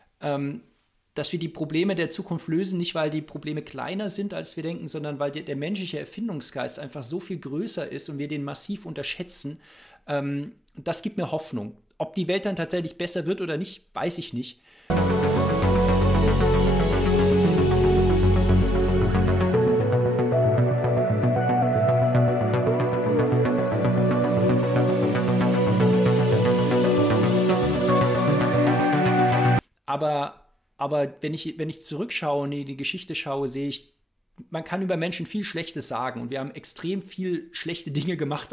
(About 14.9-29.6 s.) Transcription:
Already playing: analog synth bass F#1, string machine C#3 F#3 A3 F#4, analog synth lead B4
14.97 synth arpeggio sound F#2
15.10 synth arpeggio sound F#3, analog synth lead A4
15.23 synth arpeggio sound F#2
15.36 analog synth bass F#1, synth arpeggio sound F#2, analog synth lead C#5
15.49 synth arpeggio sound E3
15.62 synth arpeggio sound F#2, analog synth lead B4
15.75 synth arpeggio sound F#3
15.88 synth arpeggio sound F#2
16.01 synth arpeggio sound F#2, analog synth lead C#5
16.13 synth arpeggio sound E3, analog synth lead B4
16.23 analog synth lead A4
16.27 synth arpeggio sound F#2
16.31 analog synth lead B4
16.40 synth arpeggio sound F#3, analog synth lead A4
16.54 synth arpeggio sound F#2
16.67 synth arpeggio sound F#2, analog synth lead G#4
16.80 synth arpeggio sound E3
16.93 synth arpeggio sound F#2, analog synth lead G#4
17.06 synth arpeggio sound F#3
17.18 synth arpeggio sound F#2
17.32 synth arpeggio sound F#2
17.45 synth arpeggio sound E3, analog synth lead F#4
17.58 synth arpeggio sound F#2
17.71 synth arpeggio sound F#3
17.84 synth arpeggio sound F#2
17.97 synth arpeggio sound F#2
18.10 synth arpeggio sound E3
18.23 synth arpeggio sound F#2
18.36 synth arpeggio sound F#3
18.49 synth arpeggio sound F#2
18.62 synth arpeggio sound F#2
18.75 synth arpeggio sound C#3
18.88 synth arpeggio sound F#2
19.01 synth arpeggio sound A2
19.14 synth arpeggio sound F#2
19.27 synth arpeggio sound F#2
19.40 synth arpeggio sound F#3
19.53 string machine B2, synth arpeggio sound B2, synth texture D4, analog synth lead A4
19.67 synth arpeggio sound B2
19.77 synth arpeggio sound A2, string machine F#3, analog synth lead B4
19.92 synth arpeggio sound B2
20.05 synth arpeggio sound B2
20.17 synth arpeggio sound B2, string machine D4
20.32 synth arpeggio sound B2, analog synth lead E5
20.45 synth arpeggio sound A2
20.57 synth arpeggio sound B2, analog synth lead D5
20.71 synth arpeggio sound B2
20.84 synth arpeggio sound B2
20.96 synth arpeggio sound B2, analog synth lead E5
21.10 synth arpeggio sound A2
21.23 synth arpeggio sound B2
21.35 synth arpeggio sound B2, analog synth lead F#5
21.49 synth arpeggio sound B2
21.61 synth arpeggio sound B2, analog synth lead E5
21.75 synth arpeggio sound A2
21.89 synth arpeggio sound B2
22.01 synth arpeggio sound B2
22.14 synth arpeggio sound B2, analog synth lead D5
22.28 synth arpeggio sound B2
22.41 synth arpeggio sound A2
22.53 synth arpeggio sound B2
22.66 synth arpeggio sound B2, analog synth lead B4
22.80 synth arpeggio sound B2
22.93 synth arpeggio sound B2
23.06 synth arpeggio sound A2
23.19 synth arpeggio sound B2, analog synth lead A4
23.32 synth arpeggio sound B2
23.44 synth arpeggio sound B2, analog synth lead C#5
23.58 synth arpeggio sound B2
23.71 synth arpeggio sound A2, analog synth lead D5
23.85 synth arpeggio sound B2
23.97 synth arpeggio sound B2
24.11 synth arpeggio sound B2
24.24 synth arpeggio sound B2
24.37 synth arpeggio sound A2
24.49 synth arpeggio sound B2, analog synth lead C#5
24.63 synth arpeggio sound B2
24.76 synth arpeggio sound B2
24.89 synth arpeggio sound B2
25.02 synth arpeggio sound A2
25.15 synth arpeggio sound B2
25.28 synth arpeggio sound B2
25.41 synth arpeggio sound B2
25.54 synth arpeggio sound B2, analog synth lead B4
25.67 synth arpeggio sound A2
25.80 synth arpeggio sound B2, analog synth lead A4
25.93 synth arpeggio sound B2
26.06 synth arpeggio sound B2
26.19 synth arpeggio sound B2
26.31 synth arpeggio sound A2, analog synth lead B4
26.45 synth arpeggio sound B2
26.58 synth arpeggio sound B2
26.71 synth arpeggio sound B2
26.83 synth arpeggio sound B2, analog synth lead D5
26.97 synth arpeggio sound A2
27.10 synth arpeggio sound A2
27.23 synth arpeggio sound B2
27.49 synth arpeggio sound F#3
27.62 synth arpeggio sound D2
27.75 synth arpeggio sound B2
27.82 analog synth lead D5
27.88 synth arpeggio sound B2, analog synth lead C#5
28.01 synth arpeggio sound B2
28.15 synth arpeggio sound B2, analog synth lead D5
28.27 synth arpeggio sound D3
28.41 synth arpeggio sound B2
28.54 synth arpeggio sound B2
28.67 synth arpeggio sound B2, analog synth lead G5
28.80 synth arpeggio sound B2
28.93 synth arpeggio sound D3, analog synth lead F#5
29.05 synth arpeggio sound B2
29.19 synth arpeggio sound B2
29.32 synth arpeggio sound B2, analog synth lead G5
29.45 synth arpeggio sound B2

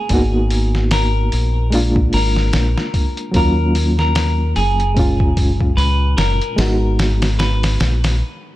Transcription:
Already playing: reed electric piano G#3 A#3 C#4 F5, clean electric guitar G#4
0.09 fingered electric bass G#1, reed electric piano A#3 B3 D#4, kick, open hi-hat
0.13 reed electric piano F#4
0.50 open hi-hat
0.75 snare
0.91 clean electric guitar A#4, snare, open hi-hat
1.32 fingered electric bass A#1, open hi-hat
1.70 reed electric piano G#3 A#3 D4, open hi-hat
1.75 reed electric piano F4
1.96 kick
2.13 fingered electric bass G#1, clean electric guitar A#4, open hi-hat
2.36 snare
2.53 fingered electric bass A#1, snare, open hi-hat
2.78 snare
2.94 kick, open hi-hat
3.17 closed hi-hat
3.31 fingered electric bass D#2, reed electric piano F#3 A#3 C#4, kick, open hi-hat
3.36 reed electric piano F4, clean electric guitar A#4
3.75 open hi-hat
3.99 clean electric guitar A#4, snare
4.15 snare, open hi-hat
4.56 fingered electric bass F#1, clean electric guitar G#4, open hi-hat
4.80 closed hi-hat
4.94 reed electric piano A#2 G#3 C#4, kick, open hi-hat
4.99 reed electric piano F4
5.20 kick
5.37 kick, open hi-hat
5.61 kick
5.77 fingered electric bass C#2, clean electric guitar B4, open hi-hat
6.17 fingered electric bass F#1, clean electric guitar A#4, snare, open hi-hat
6.42 closed hi-hat
6.56 fingered electric bass G#1, reed electric piano G#3 B3 D#4, snare, open hi-hat
6.61 reed electric piano F#4
6.99 snare, open hi-hat
7.22 snare, open hi-hat
7.39 clean electric guitar B4, snare, open hi-hat
7.63 snare, open hi-hat
7.80 fingered electric bass A#1, snare, open hi-hat
8.04 snare, open hi-hat

